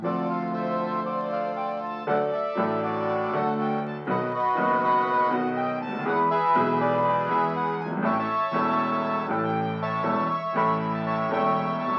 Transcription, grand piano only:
\new Staff \with { instrumentName = "Grand piano" } { \clef bass \time 4/4 \key d \minor \tempo 4 = 120 << { <d, d f c' d' a'>1 | \key d \major <d, d fis a d' a'>8 r8 <a,, a, fis a d' a'>4. <d, d fis a d' a'>4. | <b,, b, dis fis b fis'>8 r8 <fis,, fis, dis fis b fis'>4. <b,, b, dis fis b fis'>4. | <e, e gis b gis'>8 r8 <b,, b, e gis b gis'>4. <e, e gis b gis'>4. |
<a,, a, e a cis' a'>8 r8 <e,, e, e a cis' a'>4. <a,, a, e a cis' a'>4. | <e,, e, e a cis' a'>8 r8 <a,, a, e a cis' a'>4. <e,, e, e a cis' a'>4. | } \\ { r1 | r1 | r2. r8 r32 cis,32 d,32 dis,32 | r2. r8 r32 fis,,32 g,,32 gis,,32 |
r1 | r2. r8 r32 b,,32 c,32 r32 | } >> }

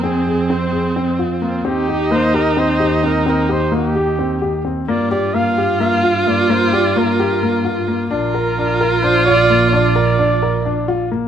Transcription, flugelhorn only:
\new Staff \with { instrumentName = "Flugelhorn" } { \time 7/8 \key c \minor \tempo 4 = 130 aes'4 c''4. r8 f'8 | g'4 c''8 bes'8 c''4 bes'8 | bes'8 c''8 g'2 r8 | d''8 d''8 f''4 f''4 d''8 |
c''8 d''8 bes'2 r8 | bes'2 c''8 d''4 | d''2. r8 | }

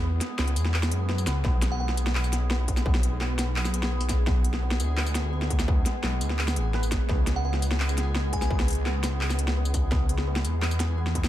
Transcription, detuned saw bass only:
\new Staff \with { instrumentName = "Detuned saw bass" } { \clef bass \time 4/4 \key b \dorian \tempo 4 = 170 e,8 r8 cis,8 e,4 fis,4 cis,8 | b,,2.~ b,,8 b,,8~ | b,,8. b,,2.~ b,,16~ | b,,4. d,2~ d,8~ |
d,8 r8 b,,8 d,4 a,,4~ a,,16 r16 | cis,2.~ cis,8 cis,8~ | cis,8. cis,2.~ cis,16~ | cis,4. e,2~ e,8 | }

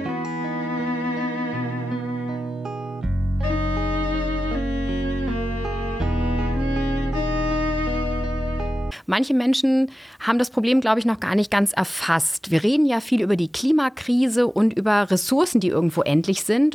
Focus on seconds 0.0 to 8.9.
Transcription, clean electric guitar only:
\new Staff \with { instrumentName = "Clean electric guitar" } { \time 4/4 \key fis \mixolydian \tempo 4 = 81 << { fis'16 gis'16 dis'4 dis'4. dis'8 gis'8 | r8 cis'8 gis'8 cis'8 ais4 ais8 gis'8 | <b dis' gis'>8 gis'8 gis'8 gis'8 dis'4 dis'8 gis'8 | } \\ { e4 b4 b,8 b4. | fis,2~ fis,8 fis4. | e2~ e8 b4. | } >> }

